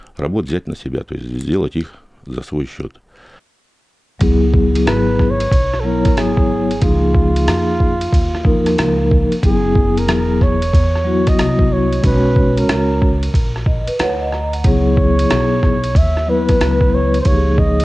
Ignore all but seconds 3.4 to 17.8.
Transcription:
4.19 C#2 F#3 B3 E4 G#4, kick, ride
4.54 kick
4.75 ride
4.86 G#1 B4, cross-stick, hi-hat pedal, ride
5.19 kick, cross-stick
5.31 C#5
5.40 ride
5.51 B1, kick, ride
5.74 cross-stick
5.80 F#3 B3 A4
5.84 E4 A#4 C#5
6.05 kick, cross-stick, ride
6.17 G#1 G#4, cross-stick, hi-hat pedal, ride
6.37 kick
6.71 ride
6.80 C#2 F3 A#3 D#4 F4 G#4, kick, ride
7.15 kick
7.36 ride
7.47 F2, cross-stick, hi-hat pedal, ride
7.80 kick
8.01 ride
8.13 D#2, kick, ride
8.35 cross-stick
8.43 F3 A#3 D#4 A#4, kick
8.66 cross-stick, ride
8.78 C#2, cross-stick, hi-hat pedal, ride
9.11 kick
9.31 muted upright bass stroke, ride
9.41 F#1 F#3 B3 E4 G#4, kick, ride
9.76 kick
9.97 A#4, ride
10.08 E1, cross-stick, hi-hat pedal, ride
10.41 C#5, kick, cross-stick
10.62 ride
10.73 E2, kick, ride
10.95 cross-stick
11.04 F#3 B3 E4 F#4
11.27 D#5, kick, cross-stick, ride
11.39 C2, cross-stick, hi-hat pedal, ride
11.59 kick
11.73 C#5
11.92 ride
12.02 B1 G#3 C#4 F#4 B4 C#5, kick, ride
12.36 kick
12.57 A#4, ride
12.69 C#2, cross-stick, hi-hat pedal, ride
13.02 kick
13.23 ride
13.34 A#1, kick, ride
13.56 cross-stick
13.66 D#5, kick
13.87 B4, muted upright bass stroke, ride
13.99 D2 C#5 F#5, cross-stick, hi-hat pedal, ride
14.20 D#5
14.32 A#5, cross-stick
14.53 F#5, ride
14.64 C#2 F#3 B3 E4 G#4 C#5, kick, ride
14.97 kick
15.19 ride
15.30 B1, cross-stick, hi-hat pedal, ride
15.63 kick, cross-stick
15.84 ride
15.95 D#2 E5, kick, ride
16.17 cross-stick
16.27 F#3 B3 E4 B4
16.49 kick, cross-stick, ride
16.61 C#2, cross-stick, hi-hat pedal, ride
16.81 kick
16.95 C#5
17.14 ride
17.21 F3 C5
17.25 C#2 A#3 D#4 G4 C#5, kick, ride
17.34 G#4
17.58 D#5, kick
17.80 ride

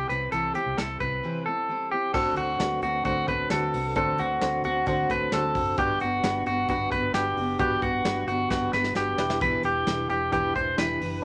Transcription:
0.08 C2 G3 C4 E4 B4 C5, closed hi-hat
0.32 C2 C3 E3 G3 C4 E4 A4 C5, closed hi-hat
0.54 G3 C4 E4 G4 C5, closed hi-hat
0.66 C2
0.77 C2 G3 C4 E4 A4 C5, snare, closed hi-hat
1.00 C2 G3 C4 E4 B4 C5, kick, closed hi-hat
1.23 C3 E3 G3 C4 E4 C5
1.46 G3 C4 E4 A4 C5
1.69 G3 C4 E4 C5
1.91 G3 C4 E4 G4 C5
2.14 D2 D3 C4 D4 F#4 A4 C5, kick, crash
2.36 D2 C4 F#4 A4, closed hi-hat
2.59 D2 D3 C4 D4 F#4 A4 B4, snare, closed hi-hat
2.82 D2 C4 F#4 A4, closed hi-hat
3.04 D2 D3 C4 D4 F#4 A4 C5, kick, closed hi-hat
3.27 D2 C4 F#4 A4 B4, kick, closed hi-hat
3.50 D2 D3 C4 D4 F#4 A4 B4, snare, closed hi-hat
3.73 C2 C4 F#4 A4, open hi-hat
3.96 D2 D3 C4 D4 F#4 A4 C5, kick, closed hi-hat
4.18 D2 C4 F#4 A4, closed hi-hat
4.41 D2 D3 C4 D4 F#4 A4 C5, snare, closed hi-hat
4.63 D2 C4 F#4 A4, closed hi-hat
4.86 D2 D3 C4 D4 F#4 A4 C5, kick, closed hi-hat
5.09 D2 C4 F#4 A4 B4, kick, closed hi-hat
5.32 D2 D3 C4 D4 F#4 A4 C5, snare, closed hi-hat
5.55 F#1 C4 F#4 A4, kick, open hi-hat
5.78 G1 G3 B3 D4 F#4 G4 B4, kick, closed hi-hat
6.00 G1 B3 D4 F#4, closed hi-hat
6.23 G1 G3 B3 D4 F#4 G4 B4, snare, closed hi-hat
6.46 G1 B3 D4 F#4, closed hi-hat
6.68 G1 G3 B3 D4 F#4 G4 B4, kick, closed hi-hat
6.92 G1 B3 D4 F#4 B4, kick, closed hi-hat
7.14 G1 G3 B3 D4 F#4 G4 B4, snare, closed hi-hat
7.37 F#1 B3 D4 F#4, open hi-hat
7.59 G1 G3 B3 D4 F#4 G4 B4, kick, closed hi-hat
7.82 G1 B3 D4 F#4, kick, closed hi-hat
8.04 G1 G3 B3 D4 F#4 G4 B4, snare, closed hi-hat
8.27 G1 B3 D4 F#4, closed hi-hat
8.50 G1 G3 B3 D4 F#4 G4 B4, kick, snare
8.73 G1 B3 D4 F#4 B4, snare
8.84 snare
8.95 G1 G3 B3 D4 F#4 G4 B4, snare
9.18 E1 E3 G3 D4 E4 G4 B4, snare
9.30 snare
9.41 E2 B2 E3 G3 D4 E4 B4, kick, closed hi-hat
9.63 E1 E3 G3 D4 E4 G4, closed hi-hat
9.86 E1 E3 G3 D4 E4 G4 B4, snare, closed hi-hat
10.09 E1 E3 G3 D4 E4 G4, closed hi-hat
10.32 E1 E2 B2 E3 G3 D4 E4 G4 B4, kick, closed hi-hat
10.55 E1 E3 G3 D4 E4 C5, kick, closed hi-hat
10.77 E1 E3 G3 D4 E4 G4 B4, snare, closed hi-hat
11.00 F#1 E3 G3 D4 E4, open hi-hat

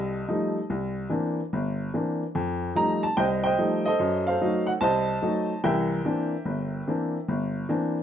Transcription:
Already playing: C2 G4 A4 D#5
0.28 F3 G3 A3 D#4
0.70 C2
1.09 E3 A#3 C4 D4
1.53 G1
1.94 E3 A#3 C4 D4
2.35 F2
2.75 F3 G3 A3 D#4 A#5
3.03 A5
3.17 C2 C5 D#5 G5
3.44 C5 D#5 G5
3.59 F3 G3 A3 D#4
3.85 A4 C5 D#5
3.99 F#2
4.27 A4 C5 F5
4.41 F#3 A3 D#4
4.67 F#5
4.81 C2 C5 D#5 A5
5.22 F#3 A3 D#4
5.64 C2 E3 A#4 E5 G5
6.05 E3 A#3 C4 D4
6.45 G1
6.87 E3 A#3 C4 D4
7.28 G1
7.69 E3 A#3 C4 D4

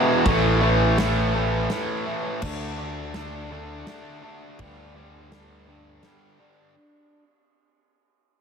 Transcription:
Already playing: E2 B2 E3
0.26 A1 A2 E3 A3, kick, ride
0.62 A2 E3 A3
0.98 A2 E3 A3, snare, ride
1.35 A2 E3 A3
1.70 A2 E3 A3, snare, ride
2.06 A2 E3 A3
2.42 D2 D3 A3 D4, kick, crash
2.79 D3 A3 D4
3.14 D3 A3 D4, snare, ride
3.50 D3 A3 D4
3.87 D3 A3 D4, snare, ride
4.23 D3 A3 D4
4.59 D2 G2 D3 G3, kick, ride
4.95 G2 D3 G3
5.32 G2 D3 G3, snare, ride
5.67 G2 D3 G3
6.03 G2 D3 G3, snare, ride
6.39 G2 D3 G3

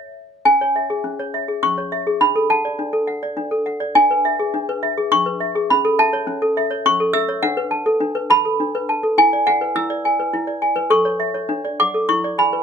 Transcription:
Already playing: C#5 E5
0.45 C#4 G#5
0.61 C#5
0.76 E5
0.90 G#4
1.04 C#4
1.19 C#5
1.34 E5
1.48 G#4
1.63 C#4 C#6
1.78 C#5
1.92 E5
2.07 G#4
2.21 D4 B5
2.36 A4
2.50 F#5 A5
2.65 D5
2.79 D4
2.93 A4
3.07 F#5
3.23 D5
3.37 D4
3.51 A4
3.66 F#5
3.80 D5
3.95 D4 G#5
4.11 B4
4.25 E5
4.39 G#4
4.54 D4
4.69 B4
4.83 E5
4.98 G#4
5.12 D4 C#6
5.26 B4
5.40 E5
5.55 G#4
5.70 C#4 B5
5.85 A4
5.99 E5 A5
6.13 C#5
6.27 C#4
6.42 A4
6.57 E5
6.71 C#5
6.86 C#4 C#6
7.00 A4
7.13 E5 E6
7.29 C#5
7.43 D4 F#5
7.57 B4
7.71 A5
7.86 A4
8.00 D4
8.15 B4
8.30 A5 B5
8.45 A4
8.60 D4
8.75 B4
8.89 A5
9.03 A4
9.18 E4 G#5
9.33 D5
9.47 F#5 G#5
9.61 B4
9.76 E4 E6
9.90 D5
10.05 G#5
10.19 B4
10.34 E4
10.47 D5
10.62 G#5
10.76 B4
10.90 A4 C#6
11.05 C#5
11.20 E5
11.34 C#5
11.49 D4
11.65 D5
11.80 F#5 D6
11.94 A4
12.09 E4 C#6
12.24 D5
12.38 G#5 B5
12.53 B4

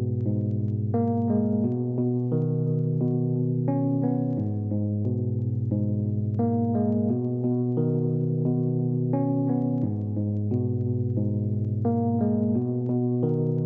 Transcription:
Already playing: G#2 B2
0.26 G#2
0.94 A#3
1.30 G#3
1.64 B2
1.98 B2
2.32 D#3
3.01 B2
3.68 C#4
4.03 B3
4.37 G#2
4.71 G#2
5.05 B2
5.71 G#2
6.39 A#3
6.75 G#3
7.10 B2
7.44 B2
7.77 D#3
8.46 B2
9.13 C#4
9.49 B3
9.83 G#2
10.17 G#2
10.51 B2
11.17 G#2
11.85 A#3
12.21 G#3
12.55 B2
12.90 B2
13.23 D#3

